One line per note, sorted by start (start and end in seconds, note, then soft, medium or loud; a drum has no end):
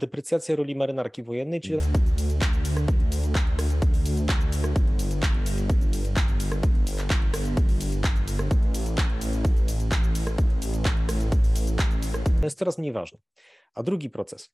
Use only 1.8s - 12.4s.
1.80 4.74 D2 medium
1.80 closed hi-hat medium
1.80 cabasa soft
1.95 kick loud
1.95 closed hi-hat medium
1.95 ride medium
1.95 cabasa soft
2.06 closed hi-hat soft
2.06 cabasa soft
2.18 open hi-hat loud
2.18 ride medium
2.18 cabasa medium
2.30 closed hi-hat medium
2.30 cabasa soft
2.41 kick loud
2.41 clap loud
2.41 closed hi-hat medium
2.41 ride medium
2.41 cabasa soft
2.53 closed hi-hat soft
2.53 cabasa soft
2.65 open hi-hat loud
2.65 ride medium
2.65 cabasa medium
2.77 cross-stick medium
2.77 closed hi-hat medium
2.77 cabasa soft
2.88 kick loud
2.88 closed hi-hat medium
2.88 ride medium
2.88 cabasa soft
3.00 closed hi-hat soft
3.12 open hi-hat loud
3.12 ride medium
3.12 cabasa medium
3.24 closed hi-hat medium
3.24 cabasa soft
3.35 kick loud
3.35 clap loud
3.35 closed hi-hat medium
3.35 ride medium
3.35 cabasa soft
3.47 closed hi-hat soft
3.59 cross-stick medium
3.59 open hi-hat loud
3.59 ride medium
3.59 cabasa medium
3.70 closed hi-hat medium
3.70 cabasa soft
3.82 kick loud
3.82 closed hi-hat medium
3.82 ride medium
3.82 cabasa soft
3.94 open hi-hat medium
3.94 cabasa soft
4.06 open hi-hat loud
4.06 ride medium
4.06 cabasa medium
4.17 closed hi-hat medium
4.17 cabasa soft
4.29 kick loud
4.29 clap loud
4.29 closed hi-hat medium
4.29 ride medium
4.29 cabasa soft
4.41 closed hi-hat soft
4.41 cabasa soft
4.52 open hi-hat loud
4.52 ride medium
4.52 cabasa medium
4.64 cross-stick medium
4.64 closed hi-hat medium
4.64 cabasa soft
4.76 8.49 G1 medium
4.76 kick loud
4.76 closed hi-hat medium
4.76 ride medium
4.76 cabasa soft
4.88 closed hi-hat soft
4.99 open hi-hat loud
4.99 ride medium
4.99 cabasa medium
5.11 closed hi-hat medium
5.11 cabasa soft
5.23 kick loud
5.23 clap loud
5.23 closed hi-hat medium
5.23 ride medium
5.23 cabasa soft
5.34 closed hi-hat soft
5.46 open hi-hat loud
5.46 ride medium
5.46 cabasa medium
5.58 closed hi-hat medium
5.58 cabasa soft
5.70 kick loud
5.70 closed hi-hat medium
5.70 ride medium
5.70 cabasa soft
5.81 closed hi-hat soft
5.81 cabasa soft
5.93 open hi-hat loud
5.93 ride medium
5.93 cabasa medium
6.05 closed hi-hat medium
6.05 cabasa soft
6.16 kick loud
6.16 clap loud
6.16 closed hi-hat medium
6.16 ride medium
6.16 cabasa soft
6.28 closed hi-hat soft
6.28 cabasa soft
6.40 open hi-hat loud
6.40 ride medium
6.40 cabasa medium
6.52 cross-stick medium
6.52 closed hi-hat medium
6.52 cabasa soft
6.63 kick loud
6.63 closed hi-hat soft
6.63 ride medium
6.63 cabasa soft
6.75 closed hi-hat soft
6.87 open hi-hat loud
6.87 ride medium
6.87 cabasa medium
6.99 clap soft
6.99 closed hi-hat medium
6.99 cabasa soft
7.10 kick loud
7.10 clap loud
7.10 closed hi-hat medium
7.10 ride medium
7.10 cabasa soft
7.22 closed hi-hat soft
7.34 cross-stick loud
7.34 open hi-hat loud
7.34 ride medium
7.34 cabasa medium
7.45 closed hi-hat soft
7.45 cabasa soft
7.57 kick loud
7.57 closed hi-hat medium
7.57 ride medium
7.57 cabasa soft
7.69 open hi-hat medium
7.69 cabasa soft
7.81 open hi-hat loud
7.81 ride medium
7.81 cabasa medium
7.92 closed hi-hat soft
7.92 cabasa soft
8.04 kick loud
8.04 clap loud
8.04 closed hi-hat medium
8.04 ride medium
8.04 cabasa soft
8.16 closed hi-hat soft
8.16 cabasa soft
8.28 open hi-hat loud
8.28 ride medium
8.28 cabasa medium
8.39 cross-stick medium
8.39 closed hi-hat soft
8.39 cabasa soft
8.51 12.24 A1 loud
8.51 kick loud
8.51 closed hi-hat medium
8.51 ride medium
8.51 cabasa soft
8.63 closed hi-hat soft
8.74 open hi-hat loud
8.74 ride medium
8.74 cabasa medium
8.86 closed hi-hat medium
8.86 cabasa soft
8.98 kick loud
8.98 clap loud
8.98 closed hi-hat medium
8.98 ride medium
8.98 cabasa soft
9.10 closed hi-hat soft
9.21 open hi-hat loud
9.21 ride medium
9.21 cabasa medium
9.33 closed hi-hat medium
9.33 cabasa soft
9.45 kick loud
9.45 closed hi-hat medium
9.45 ride medium
9.45 cabasa medium
9.57 closed hi-hat soft
9.57 cabasa soft
9.68 open hi-hat loud
9.68 ride medium
9.68 cabasa medium
9.80 closed hi-hat medium
9.80 cabasa soft
9.92 kick loud
9.92 clap loud
9.92 closed hi-hat medium
9.92 ride medium
9.92 cabasa soft
10.03 closed hi-hat soft
10.03 cabasa soft
10.15 open hi-hat loud
10.15 ride medium
10.15 cabasa medium
10.27 cross-stick medium
10.27 closed hi-hat medium
10.27 cabasa soft
10.38 kick loud
10.38 closed hi-hat medium
10.38 ride medium
10.38 cabasa soft
10.50 closed hi-hat soft
10.62 open hi-hat loud
10.62 ride medium
10.62 cabasa medium
10.74 closed hi-hat medium
10.74 cabasa soft
10.85 kick loud
10.85 clap loud
10.85 closed hi-hat medium
10.85 ride medium
10.85 cabasa medium
10.97 closed hi-hat soft
11.09 cross-stick medium
11.09 open hi-hat loud
11.09 ride medium
11.09 cabasa medium
11.21 closed hi-hat medium
11.21 cabasa soft
11.32 kick loud
11.32 closed hi-hat medium
11.32 ride medium
11.32 cabasa soft
11.44 open hi-hat medium
11.44 cabasa soft
11.56 open hi-hat loud
11.56 ride medium
11.56 cabasa medium
11.67 closed hi-hat medium
11.67 cabasa soft
11.79 kick loud
11.79 clap loud
11.79 closed hi-hat medium
11.79 ride medium
11.79 cabasa soft
11.91 closed hi-hat soft
11.91 cabasa soft
12.02 open hi-hat loud
12.02 ride medium
12.02 cabasa medium
12.14 cross-stick medium
12.14 closed hi-hat medium
12.14 cabasa soft
12.26 12.43 E1 medium
12.26 kick loud
12.26 closed hi-hat medium
12.26 ride medium
12.26 cabasa soft
12.38 closed hi-hat soft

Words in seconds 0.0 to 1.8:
deprecjacja roli marynarki wojennej, czyli mm.